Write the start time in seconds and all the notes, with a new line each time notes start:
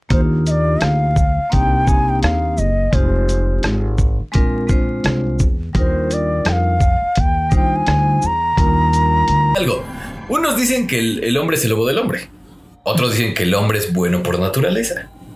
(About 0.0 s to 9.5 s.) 0.09 D#2 A#3 D4 D#4 F4 G4 C5, kick, closed hi-hat
0.47 D5 D#5, closed hi-hat, shaker
0.81 D2 F5, cross-stick, closed hi-hat
1.16 kick, shaker
1.38 muted upright bass stroke
1.50 C2 A#3 C4 D4 D#4 G4 G5, kick, closed hi-hat
1.85 A#3 C4 D4 D#4 G4 G#5, kick, shaker
2.09 G5
2.23 D#2 F5, cross-stick, closed hi-hat
2.58 F#1 D#5, shaker
2.91 F1 G#3 C4 D#4 F4 G4 C5, kick, closed hi-hat
3.29 closed hi-hat, shaker
3.63 G#1, cross-stick, closed hi-hat
3.98 kick, shaker
4.20 muted upright bass stroke
4.32 A#1 G#3 C4 D4 F4 A#4, kick, closed hi-hat
4.67 G#3 C4 D4 F4 C5, kick, shaker
5.04 C2, cross-stick, closed hi-hat
5.39 E2, kick, shaker
5.73 D#2 G3 D4 D#4 F4 A#4, kick, closed hi-hat
5.79 C5
6.11 D5, closed hi-hat, shaker
6.45 F2 G5, cross-stick, closed hi-hat
6.52 F5
6.80 kick, shaker
7.02 muted upright bass stroke
7.15 D#2, kick, closed hi-hat
7.20 G5
7.50 G3 D4 D#4 F4 C5, kick, shaker
7.56 G5
7.76 G#5
7.87 D2, cross-stick, closed hi-hat
8.22 E2, shaker
8.26 A#5
8.55 D#2 G3 D4 D#4 F4 A#4, kick, closed hi-hat
8.93 closed hi-hat, shaker
9.28 D2, closed hi-hat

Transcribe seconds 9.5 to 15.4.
algo. Unos dicen que el, el hombre es el lobo del hombre. Otros dicen que el hombre es bueno por naturaleza.